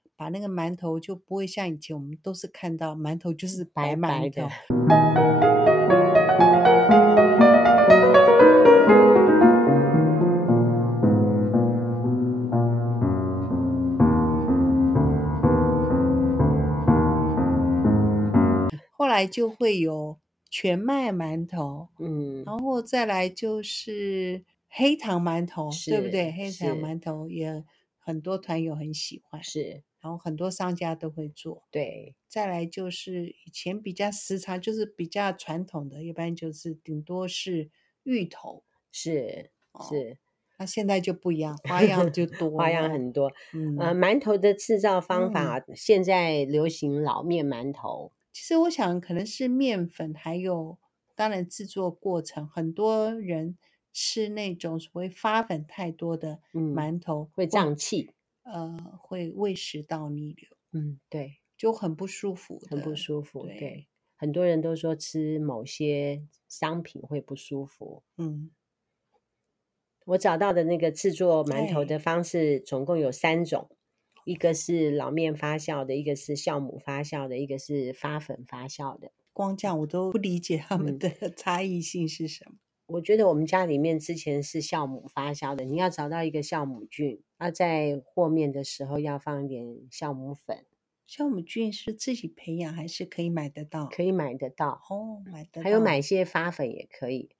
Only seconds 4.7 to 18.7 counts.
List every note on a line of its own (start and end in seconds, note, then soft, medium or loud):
4.70 4.87 B2 medium
4.87 5.61 D#3 medium
4.87 5.14 D#5 medium
4.87 5.11 G#5 medium
5.16 5.40 A#4 medium
5.16 5.37 F#5 medium
5.42 5.65 G#4 medium
5.42 5.66 F5 medium
5.66 5.90 F#4 medium
5.66 5.91 D#5 medium
5.88 6.24 F#3 medium
5.88 6.13 F4 medium
5.88 6.11 C#5 medium
6.15 6.27 D#5 medium
6.29 6.40 F#5 medium
6.39 6.74 F3 medium
6.39 6.52 G#5 medium
6.53 6.65 F5 medium
6.65 6.88 A#4 medium
6.65 6.85 F#5 medium
6.89 7.24 G#3 medium
6.89 7.13 G#4 medium
6.89 7.10 F5 medium
7.17 7.38 F#4 medium
7.17 7.36 D#5 medium
7.38 7.73 A#3 medium
7.38 7.51 D5 loud
7.53 7.64 D#5 medium
7.65 7.76 F5 loud
7.78 7.88 D5 medium
7.88 8.59 F#3 medium
7.88 8.00 D#5 loud
8.03 8.13 B4 medium
8.14 8.25 C#5 loud
8.28 8.38 A#4 medium
8.39 8.61 D#4 medium
8.39 8.59 B4 loud
8.65 8.87 C#4 medium
8.65 8.88 A#4 medium
8.87 9.24 G#3 medium
8.87 9.10 G#4 medium
8.91 9.13 B3 medium
9.15 9.27 F#4 medium
9.28 9.40 D#4 medium
9.41 10.74 A#3 medium
9.41 10.57 F4 medium
9.67 9.92 C#3 medium
9.94 10.19 D#3 medium
10.21 10.47 F3 medium
10.48 10.87 A#2 medium
11.03 11.43 G#2 medium
11.03 12.48 B3 soft
11.53 11.93 A#2 soft
12.04 12.42 B2 soft
12.52 12.91 A#2 medium
12.52 13.96 A#3 soft
13.01 13.41 F#2 soft
13.50 13.90 F2 soft
14.00 14.38 D#2 medium
14.00 15.39 A#3 soft
14.48 14.85 F2 medium
14.95 15.33 D2 medium
15.43 15.81 D#2 medium
15.43 16.85 B3 soft
15.90 16.29 F2 medium
16.39 16.79 D2 medium
16.88 17.27 D#2 medium
16.88 18.30 A#3 soft
17.37 17.76 F2 medium
17.85 18.24 G#2 medium
18.34 18.70 F#2 medium
18.34 18.70 A#3 soft